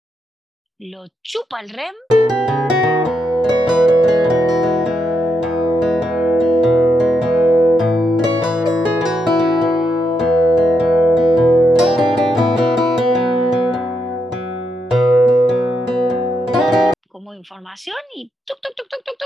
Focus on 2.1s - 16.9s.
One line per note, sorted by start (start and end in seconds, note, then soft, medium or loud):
2.10 2.47 B2 medium
2.10 3.04 B3 medium
2.10 3.05 D#4 soft
2.10 2.29 A4 medium
2.29 2.68 G4 medium
2.48 2.83 C#3 medium
2.70 3.05 F#4 loud
2.83 3.06 D#3 medium
3.05 5.41 E2 medium
3.05 4.08 B3 soft
3.44 4.03 G#3 soft
3.49 3.69 C#5 medium
3.67 4.86 E3 medium
3.67 3.87 B4 medium
3.88 4.48 C#5 medium
4.04 4.62 G#3 soft
4.08 4.27 G#4 medium
4.24 4.84 B2 medium
4.30 4.85 F#4 medium
4.48 6.84 E4 medium
4.63 5.81 G#3 soft
4.86 6.02 E3 medium
4.86 5.41 B3 soft
5.43 7.79 E2 medium
5.43 6.39 B3 soft
5.82 6.99 G#3 soft
6.02 7.21 E3 medium
6.40 7.21 B3 soft
6.63 7.22 B2 medium
7.00 7.81 G#3 soft
7.22 8.41 E3 medium
7.22 7.80 B3 soft
7.79 10.15 A2 medium
7.79 8.85 E4 soft
8.19 9.37 C#4 soft
8.24 8.43 C#5 loud
8.42 9.00 E3 medium
8.42 8.62 B4 medium
8.66 9.22 C#5 medium
8.85 9.05 G#4 medium
9.01 9.60 E3 medium
9.05 9.82 F#4 medium
9.27 11.60 E4 medium
9.39 10.17 C#4 soft
9.61 10.78 E3 medium
10.19 11.96 E2 medium
10.19 11.16 B3 soft
10.57 11.74 G#3 soft
10.80 12.56 E3 medium
11.17 11.79 B3 soft
11.37 12.55 B2 medium
11.75 12.56 G#3 soft
11.75 11.97 D4 medium
11.75 11.97 G4 medium
11.96 12.33 G#2 medium
11.96 12.16 D4 medium
11.96 12.16 G4 medium
12.17 12.36 D4 medium
12.17 12.36 G4 medium
12.35 12.56 A2 medium
12.35 12.56 B3 medium
12.35 12.56 E4 medium
12.56 13.74 B2 medium
12.56 12.76 B3 medium
12.56 12.76 E4 medium
12.77 12.96 B3 medium
12.77 12.96 E4 medium
12.98 14.15 B3 medium
13.15 13.52 F#3 medium
13.52 14.31 F#3 soft
13.74 14.89 F#2 medium
14.32 14.89 F#3 medium
14.91 16.10 B2 medium
14.91 15.28 B3 soft
15.28 15.87 B3 soft
15.49 16.67 F#3 medium
15.87 16.47 B3 soft
16.10 16.94 F#2 medium
16.47 16.94 B3 soft
16.53 16.71 D#4 medium
16.53 16.72 G4 medium
16.68 16.94 F#3 medium
16.72 16.91 D#4 medium
16.72 16.91 G4 medium